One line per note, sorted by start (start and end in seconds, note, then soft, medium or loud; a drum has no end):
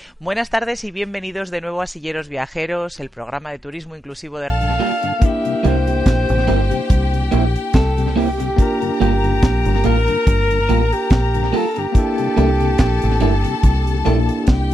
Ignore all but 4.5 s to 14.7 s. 4.50 4.78 A#1 medium
4.50 5.17 A#3 medium
4.50 5.17 D4 medium
4.50 5.19 F4 medium
4.50 5.20 A4 medium
4.50 5.23 A#4 medium
4.50 5.26 F5 loud
4.50 5.20 A5 loud
4.61 4.71 G2 medium
4.61 4.71 D3 medium
4.61 closed hi-hat medium
4.79 4.92 G3 medium
4.79 4.91 A#3 medium
4.79 4.92 A#3 medium
4.79 4.91 F4 medium
4.79 4.92 F4 medium
4.79 4.91 G4 medium
4.79 open hi-hat medium
5.03 5.13 G2 medium
5.03 5.13 D3 medium
5.03 closed hi-hat medium
5.20 8.53 A#3 medium
5.20 8.54 D4 medium
5.20 8.55 E4 medium
5.20 8.55 G4 medium
5.20 8.55 G5 medium
5.20 kick loud
5.20 closed hi-hat medium
5.24 8.56 G4 medium
5.24 5.68 E5 loud
5.45 5.55 C3 medium
5.45 5.55 G3 medium
5.45 closed hi-hat medium
5.63 6.04 C2 medium
5.63 5.76 A#3 medium
5.63 5.75 A#3 medium
5.63 5.76 C4 medium
5.63 5.75 E4 medium
5.63 5.76 E4 medium
5.63 5.75 G4 loud
5.63 7.33 C5 loud
5.63 closed hi-hat medium
5.87 5.97 C3 medium
5.87 5.97 G3 medium
5.87 closed hi-hat medium
6.06 6.28 A#1 medium
6.06 kick loud
6.06 snare loud
6.06 closed hi-hat medium
6.29 6.47 A1 medium
6.29 6.39 C3 medium
6.29 6.39 G3 medium
6.29 closed hi-hat medium
6.47 6.71 G1 medium
6.47 6.59 A#3 medium
6.47 6.60 A#3 medium
6.47 6.60 C4 medium
6.47 6.59 E4 medium
6.47 6.60 E4 medium
6.47 6.59 G4 loud
6.47 closed hi-hat medium
6.71 6.81 C3 medium
6.71 6.81 G3 medium
6.71 closed hi-hat medium
6.90 7.30 C2 loud
6.90 kick loud
6.90 closed hi-hat medium
7.13 7.23 C3 medium
7.13 7.23 G3 medium
7.13 closed hi-hat medium
7.31 7.55 A#1 medium
7.31 7.43 A#3 medium
7.31 7.44 A#3 medium
7.31 7.44 C4 medium
7.31 7.43 E4 medium
7.31 7.45 E4 medium
7.31 7.44 G4 medium
7.31 closed hi-hat medium
7.56 closed hi-hat medium
7.73 8.55 C2 loud
7.73 8.11 A4 loud
7.73 kick loud
7.73 snare loud
7.73 closed hi-hat medium
7.98 8.08 C3 medium
7.98 8.07 G3 medium
7.98 closed hi-hat medium
8.11 8.20 A4 medium
8.16 8.27 A#3 medium
8.16 8.28 A#3 medium
8.16 8.28 C4 medium
8.16 8.28 E4 medium
8.16 8.28 G4 medium
8.16 9.01 G4 loud
8.16 open hi-hat medium
8.40 8.50 C3 medium
8.40 8.50 G3 medium
8.40 closed hi-hat medium
8.56 11.90 A#3 medium
8.56 11.91 D4 medium
8.56 11.92 A#4 medium
8.56 11.92 A#5 medium
8.56 kick loud
8.56 closed hi-hat medium
8.61 11.92 F4 medium
8.61 11.93 A#4 medium
8.81 8.91 G2 medium
8.81 8.91 D3 medium
8.81 closed hi-hat medium
9.00 9.41 G1 loud
9.00 9.12 G3 medium
9.00 9.12 A#3 medium
9.00 9.13 F4 medium
9.00 9.12 F4 medium
9.00 9.12 G4 loud
9.00 9.87 G4 loud
9.00 closed hi-hat medium
9.24 9.33 G2 medium
9.24 9.34 D3 medium
9.24 closed hi-hat soft
9.42 9.65 A#1 medium
9.42 kick loud
9.42 snare loud
9.42 closed hi-hat medium
9.65 9.84 G1 medium
9.65 9.75 G2 medium
9.65 9.75 D3 medium
9.65 closed hi-hat medium
9.84 10.07 A1 medium
9.84 9.97 G3 medium
9.84 9.96 A#3 medium
9.84 9.97 A#3 medium
9.84 9.96 F4 medium
9.84 9.97 F4 medium
9.84 9.96 G4 loud
9.84 10.94 A#4 loud
9.84 closed hi-hat medium
10.08 10.18 G2 medium
10.08 10.18 D3 medium
10.08 closed hi-hat medium
10.27 10.67 G1 loud
10.27 kick loud
10.27 closed hi-hat medium
10.50 10.60 G2 medium
10.50 10.60 D3 medium
10.50 closed hi-hat medium
10.69 10.91 A1 medium
10.69 10.81 G3 medium
10.69 10.80 A#3 medium
10.69 10.81 A#3 medium
10.69 10.81 F4 medium
10.69 10.80 F4 medium
10.69 10.81 G4 medium
10.69 closed hi-hat medium
10.92 11.53 G4 loud
10.92 closed hi-hat medium
11.10 11.51 A#1 medium
11.10 kick loud
11.10 snare loud
11.10 closed hi-hat medium
11.34 11.44 G2 medium
11.34 11.44 D3 medium
11.34 closed hi-hat medium
11.53 11.65 G3 medium
11.53 11.64 A#3 medium
11.53 11.65 A#3 medium
11.53 11.65 F4 medium
11.53 11.66 F4 medium
11.53 11.65 G4 medium
11.53 11.80 A4 loud
11.53 open hi-hat medium
11.76 11.86 G2 medium
11.76 11.87 D3 medium
11.76 14.49 G4 loud
11.76 closed hi-hat medium
11.92 14.00 A#3 medium
11.92 14.01 D4 medium
11.92 14.02 E4 medium
11.92 14.44 A4 medium
11.92 14.44 A5 medium
11.92 kick loud
11.92 closed hi-hat medium
11.98 14.03 A4 medium
12.18 12.29 C3 medium
12.18 12.28 G3 medium
12.18 closed hi-hat soft
12.37 12.78 C2 loud
12.37 12.49 A3 medium
12.37 12.48 A#3 medium
12.37 12.49 A#3 medium
12.37 12.49 D4 medium
12.37 12.49 E4 loud
12.37 12.50 E4 medium
12.37 12.49 A4 loud
12.37 closed hi-hat medium
12.60 12.70 C3 medium
12.60 12.70 G3 medium
12.60 closed hi-hat medium
12.78 13.02 A#1 medium
12.78 kick loud
12.78 snare loud
12.78 closed hi-hat medium
13.02 13.21 A1 medium
13.02 13.13 C3 medium
13.02 13.12 G3 medium
13.02 closed hi-hat medium
13.20 13.44 G1 loud
13.20 13.34 A3 medium
13.20 13.32 A#3 medium
13.20 13.34 A#3 medium
13.20 13.34 D4 medium
13.20 13.33 E4 loud
13.20 13.34 E4 medium
13.20 13.33 A4 loud
13.20 closed hi-hat medium
13.44 13.55 C3 medium
13.44 13.55 G3 medium
13.44 closed hi-hat medium
13.63 14.04 C2 loud
13.63 kick loud
13.63 closed hi-hat medium
13.87 13.97 C3 medium
13.87 13.97 G3 medium
13.87 closed hi-hat medium
14.05 14.29 A#1 medium
14.05 14.18 A3 medium
14.05 14.74 A#3 medium
14.05 14.17 A#3 medium
14.05 14.18 A#3 medium
14.05 14.74 D4 medium
14.05 14.18 D4 medium
14.05 14.17 E4 medium
14.05 14.18 E4 medium
14.05 14.74 E4 medium
14.05 14.74 G4 medium
14.05 14.17 A4 medium
14.05 closed hi-hat medium
14.29 closed hi-hat medium
14.47 14.74 C2 medium
14.47 14.74 G4 medium
14.47 14.74 G5 medium
14.47 kick loud
14.47 snare loud
14.47 closed hi-hat medium